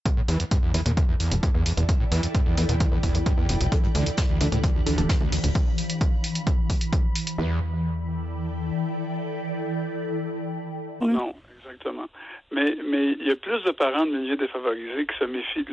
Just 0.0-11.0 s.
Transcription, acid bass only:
X:1
M:4/4
L:1/16
Q:1/4=131
K:Em
V:1 name="Acid bass" clef=bass
E,, A,, E, E,, G,, E,, E, ^A,, D,, E,, E,, G,, G,, E,, E,, E,,, | E,, A,, E, E,, G,, E,, E, ^A,, D,, E,, E,, G,, G,, E,, E,, E,,, | D,, G,, D, D,, =F,, D,, D, A,, C,, D,, D,, F,, F,, D,, D,, D,,, | z16 |
E,,2 z12 z2 | z16 |]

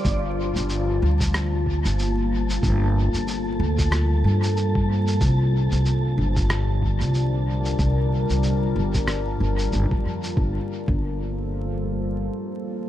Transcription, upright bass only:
X:1
M:4/4
L:1/16
Q:"Swing 16ths" 1/4=93
K:Gm
V:1 name="Upright bass" clef=bass
G,,,3 G,,,3 D,,4- D,, G,,,4- G,,, | G,,,3 G,,,3 D,,4 G,,6 | C,,3 C,,3 G,,,4- G,,, C,,4- C,, | C,,3 C,,3 G,,,4 G,,,2 G,,, G,,, F,,2 |
G,,, z2 G,,,8- G,,, z4 |]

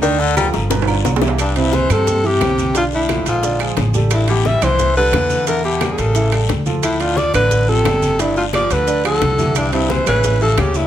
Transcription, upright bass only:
X:1
M:4/4
L:1/8
Q:1/4=176
K:C
V:1 name="Upright bass" clef=bass
D,,3 G,,,3 C,,2- | C,,3 G,,3 B,,,2- | B,,,3 _B,,,3 A,,,2- | A,,,3 C,,3 E,,2- |
E,,3 A,,,3 D,,2- | D,,3 A,,,3 z2 | z3 D,,3 C,,2- | C,,3 A,,,3 D,,2 |]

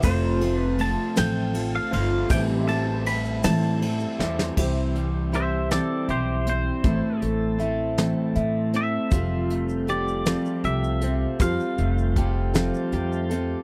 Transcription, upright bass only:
X:1
M:6/8
L:1/16
Q:3/8=53
K:Flyd
V:1 name="Upright bass" clef=bass
F,,,6 A,,,4 G,,,2 | A,,,6 A,,4 E,,2 | C,,8 B,,,4 | A,,, z A,,,6 A,,4 |
F,,,8 C,,4 | F,, z F,,,6 F,,4 |]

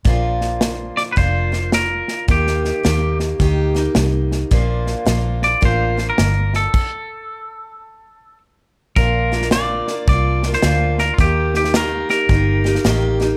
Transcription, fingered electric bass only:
X:1
M:4/4
L:1/8
Q:"Swing" 1/4=108
K:Bb
V:1 name="Fingered electric bass" clef=bass
B,,,4 F,,,4 | E,,2 E,,2 D,,2 C,,2 | B,,,2 B,,,2 A,,,2 G,,,2 | z8 |
B,,,4 C,,2 D,,2 | E,,4 G,,,2 A,,,2 |]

